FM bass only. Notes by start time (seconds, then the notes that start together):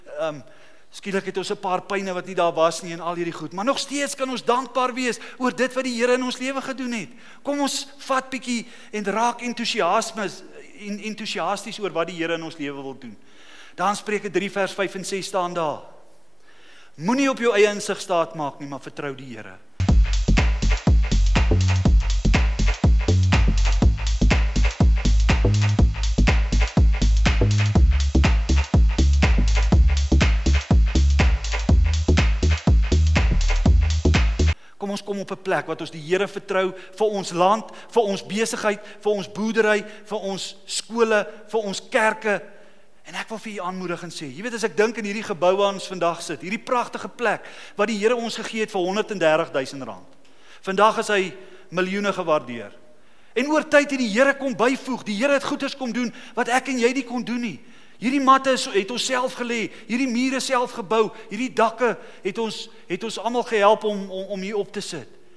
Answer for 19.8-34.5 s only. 19.89 F#1
20.28 F#1
20.63 F#1
21.12 F#1
21.51 F#2
21.85 F#1
22.25 F#1
22.59 F#1
23.08 F#2
23.48 F#1
23.82 G#1
24.21 G#1
24.56 G#1
25.05 G#1
25.45 G#2
25.79 G#1
26.18 G#1
26.52 G#1
27.02 G#1
27.41 G#2
27.75 C#2
28.15 C#2
28.49 C#2
28.99 C#2
29.38 G#1
29.72 C#2
30.12 C#2
30.46 C#2
30.95 C#2
31.35 G#1
31.69 D#2
32.08 D#2
32.43 D#2
32.92 D#2
33.31 D#1
33.66 D#2
34.05 D#2
34.39 D#2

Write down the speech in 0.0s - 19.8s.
ehm um, Skielik het ons 'n paar pyne wat nie daar was nie en al hierdie goed, maar nog steeds kan ons dankbaar wees oor dit wat die Here in ons lewe gedoen het. Kom ons vat bietjie en raak entoesiasme en entoesiasties oor wat die Here in ons lewe wil doen. Dan Spreuke 3 vers 5 en 6 staan daar. Moenie op jou eie insig staat maak nie, maar vertrou die Here.